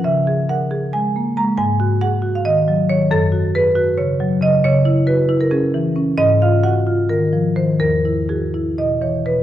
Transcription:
marimba
0.04 C#3 E5
0.27 G#4
0.49 A#4 F#5
0.71 G#4
0.93 G#3 G#5
1.16 A#3
1.37 G#3 A#5
1.58 G#2 G#5
1.80 F#4
2.01 G#4 F#5
2.22 F#4
2.35 F5
2.45 D#3 D#5
2.68 F#3
2.89 D#3 C#5
3.11 F#2 A4
3.32 F#4
3.55 G#4 B4
3.76 F#4
3.98 C#3 C#5
4.20 F#3
4.41 C#3 D#5
4.64 C#3 C#5
4.85 E4
5.07 F#4 B4
5.29 E4
5.41 A#4
5.51 C#4 G#4
5.74 E3
5.96 C#4
6.18 G#2 D#5
6.42 F4 F5
6.63 F#4 F#5
6.87 F4
7.09 D#3 A#4
7.33 F3
7.56 D#3 C5
7.80 E2 A#4
8.05 E4
8.29 F#4 G#4
8.54 E4
8.78 B2 D#5
9.01 E3 C#5
9.25 B2 B4

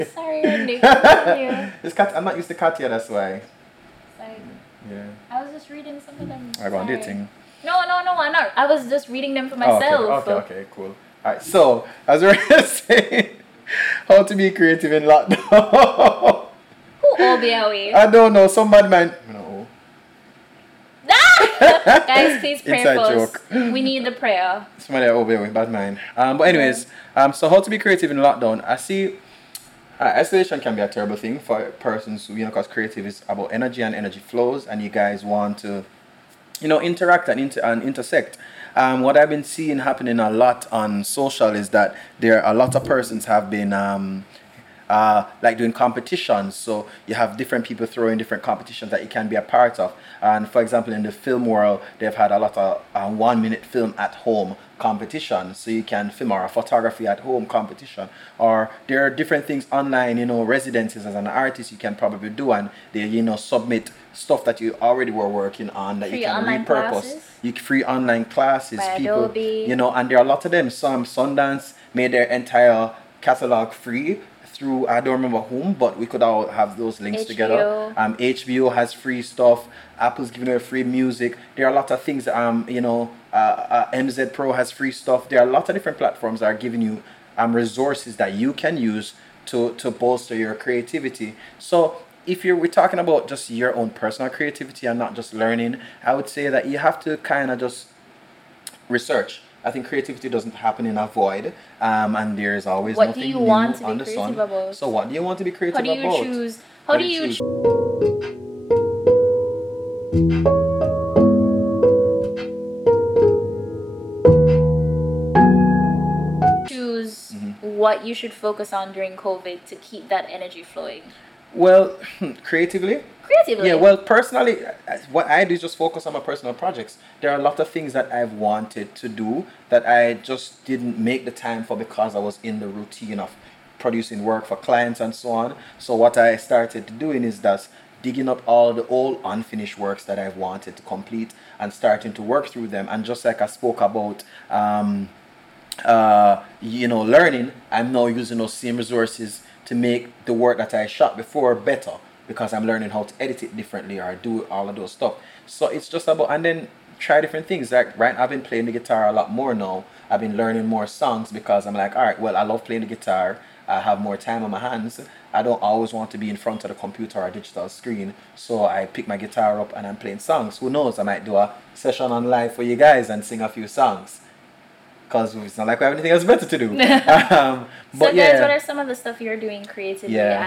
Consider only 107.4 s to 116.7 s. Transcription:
felt piano
Already playing: B2 B3 D#4 F#4 B4 C#5
107.64 A#4
108.01 G#4
108.70 A#4
109.07 B4
110.12 E2
110.46 C#5
110.81 D#5
111.16 G#3 B3 E4 C#5
111.83 B4
112.86 A#4
113.16 A#4
113.22 G#4
114.25 D#2 B4
115.35 F#3 B3 F#4 G#5
116.42 F#5

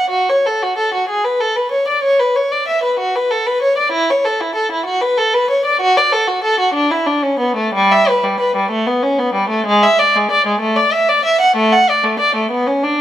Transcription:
violin
Already playing: F#5
0.10 F#4
0.29 C#5
0.46 A4
0.62 F#4
0.78 A4
0.94 F#4
1.09 G#4
1.24 B4
1.40 A4
1.56 B4
1.71 C#5
1.88 D5
2.03 C#5
2.19 B4
2.36 C#5
2.51 D5
2.68 E5
2.83 B4
2.99 F#4
3.15 B4
3.31 A4
3.46 B4
3.62 C#5
3.77 D5
3.92 E4
4.10 C#5
4.25 A4
4.41 E4
4.55 A4
4.72 E4
4.86 F#4
5.01 B4
5.17 A4
5.34 B4
5.50 C#5
5.65 D5
5.81 F#4
5.97 D5
6.12 A4
6.27 F#4
6.44 A4
6.60 F#4
6.74 D4
6.91 E4
7.06 D4
7.22 C#4
7.39 B3
7.56 A3
7.74 G3
7.92 E5
8.08 B4
8.23 G3
8.40 B4
8.56 G3
8.71 A3
8.87 B3
9.03 C#4
9.19 B3
9.34 G3
9.49 A3
9.66 G#3
9.83 E5
9.99 D5
10.16 G#3
10.31 D5
10.46 G#3
10.60 A3
10.76 D5
10.93 E5
11.08 D5
11.25 E5
11.41 F#5
11.56 A3
11.72 F#5
11.89 D5
12.04 A3
12.19 D5
12.35 A3
12.51 B3
12.67 C#4
12.83 D4

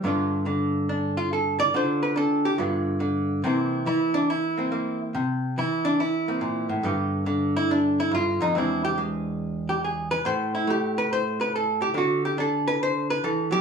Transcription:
hollow-body jazz guitar
0.04 G2 D3 B3 D4 F4
0.46 D3
0.89 D4
1.17 F4
1.33 A4
1.60 D5
1.74 D3 D4 F4 C5
2.03 B4
2.16 D4 A4
2.45 G4
2.58 G2 D3 B3 F4
3.00 D3
3.44 C3 E3 A#3 C4 E4
3.86 E3 E4
4.14 D4
4.30 E4
4.58 A#3 C4
4.72 A#3
5.15 C3
5.58 E3 E4
5.85 D4
6.00 E4
6.28 A#3 C4
6.41 A#2
6.69 A2
6.83 G2 D3 B3 G4
7.26 D3
7.57 E4
7.71 D4
8.00 E4
8.11 G2 F4
8.41 F2 D#4
8.55 E2 G#3 C4 D4 E4
8.85 G4
8.98 G#3
9.69 G4
9.84 G#4
10.11 B4
10.25 A2 C5
10.55 E4
10.67 A3 G4
10.98 B4
11.13 C5
11.41 B4
11.56 A4
11.82 G4
11.94 D3 D4 F#4
12.25 G4
12.38 D4 A4
12.68 B4
12.83 C5
13.10 B4
13.24 E3 A4
13.51 F#3 G4

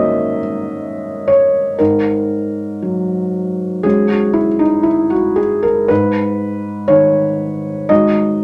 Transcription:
felt piano
Already playing: G#2 D#3 A#3 C#4 F#4 C#5 D#5 E5
1.28 C#5
1.79 G#2 A#4
2.82 F#3
3.83 G#3 C#4 F#4 G#4
4.09 F#4
4.33 E4
4.59 D#4
4.83 E4
5.10 F#4
5.36 G#4
5.63 A#4
5.88 G#2 B4
6.88 D#3 C#5
7.89 G#3 D#4 F#4 D#5

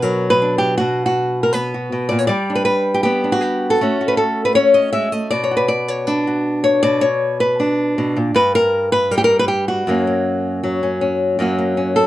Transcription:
nylon-string guitar
Already playing: B2 B3 D4
0.02 F#3 A#4
0.30 B4
0.42 D4
0.58 G4
0.78 B2 F#4
1.06 F#4
1.43 A#4
1.53 B3 B4
1.74 F#4
1.92 B2
2.09 A#2 D5
2.19 C#5
2.27 G3 D5
2.50 D4
2.55 B4
2.65 B4
2.94 G4
3.03 B3 G4
3.24 D4
3.32 F#4
3.41 G4
3.70 A4
3.81 A3 C#4 F#4
4.01 F#4
4.08 B4
4.17 A4
4.45 B4
4.55 C#4 C#5
4.74 D#5
4.93 G#3 E5
5.12 A3 D#5
5.31 B2 D5
5.44 C#5
5.51 F#4
5.57 B4
5.68 D5
5.88 C#5
6.07 D4 B4
6.27 F#4
6.64 C#5
6.83 B2 D5
7.01 C#5
7.40 B4
7.60 D4
7.98 B2
8.16 A#2
8.34 G2 B4
8.55 A#4
8.92 B4
9.11 G3 A#4
9.18 G4
9.24 A#4
9.39 B4
9.48 G4
9.68 F#4
9.87 F#2 F#3 A#3 C#4
10.07 A#3
10.63 F#3
10.83 C#4
11.01 C#4
11.39 F#2 F#3 A#3 C#4 F#4
11.58 A#3
11.77 C#4
11.96 A4

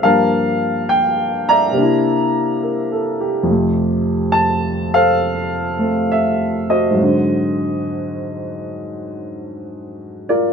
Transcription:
upright piano
0.03 G2 F3 G3 A#3 A#4 F5 A5
0.89 G5
1.49 D5 E5 A#5
1.71 C3 A#3
1.78 D4 E4
2.63 A#4
2.92 A4
3.20 G4
3.43 F2 C3
3.50 A3
4.32 A5
4.94 A4 C5 F5
5.79 A3 C4 A4
6.12 E5
6.70 F#4 C5 D#5
6.91 G#2 F#3
6.98 C4
7.02 D3
10.29 F4 A#4 D5

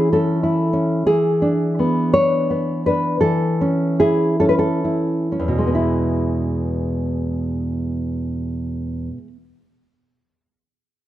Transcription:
nylon-string guitar
Already playing: E3 C#4 E4 G#4
0.13 C#4 A4
0.43 E4
0.73 C#4
1.07 E3 G#4
1.42 D4
1.79 B3
2.14 D4 C#5
2.50 B3
2.86 D4 B4
3.21 E3 A4
3.61 C#4
4.00 E4 G#4
4.40 C#4 A4
4.49 B4
4.59 A4
4.84 E4
5.32 C#4
5.40 E2
5.48 B2
5.58 G#3
5.67 B3
5.75 E4

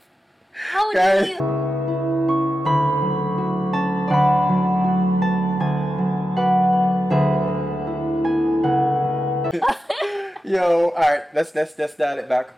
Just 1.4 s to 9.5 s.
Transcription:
harp
Already playing: C#2 E4 G#4 C#5 E5
1.48 G#3
1.88 E4
2.28 C#4 C#6
2.65 D2 B5
3.02 F#3
3.38 F#4
3.73 C#4 A5
4.08 D2 D5 F#5
4.13 B5
4.49 F#3
4.84 F#4
5.21 B3 A5
5.60 D2 G#5
5.98 F#3
6.36 F#4 B4 D5 F#5
6.73 B3
7.10 D2 G#4 B4 E5
7.48 G#3
7.87 E4
8.24 B3 G#5
8.63 C#2 F#5
9.04 A3
9.44 E4 A4 C#5 E5

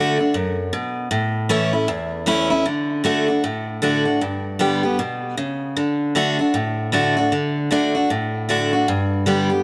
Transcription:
steel-string acoustic guitar
Already playing: D3 A3 D4 F#4
0.19 D4 F#4
0.34 F#2
0.73 B2
1.11 A2
1.49 E3 A3 C#4 E4
1.73 C#4 E4
1.88 E2
2.26 E3 A3 C#4 E4
2.50 C#4 E4
2.66 D3
3.04 D3 A3 D4 F#4
3.28 D4 F#4
3.44 A2
3.82 D3 A3 D4 F#4
4.05 D4 F#4
4.21 G2
4.59 D3 G3 B3 G4
4.83 B3 G4
4.99 B2
5.37 C#3
5.77 D3
6.15 D3 A3 D4 F#4
6.39 D4 F#4
6.54 A2
6.92 D3 A3 D4 F#4
7.17 D4 F#4
7.32 D3
7.71 D3 A3 D4 F#4
7.95 D4 F#4
8.10 A2
8.49 D3 A3 D4 F#4
8.73 D4 F#4
8.88 G2
9.26 D3 G3 B3 G4
9.50 B3 G4

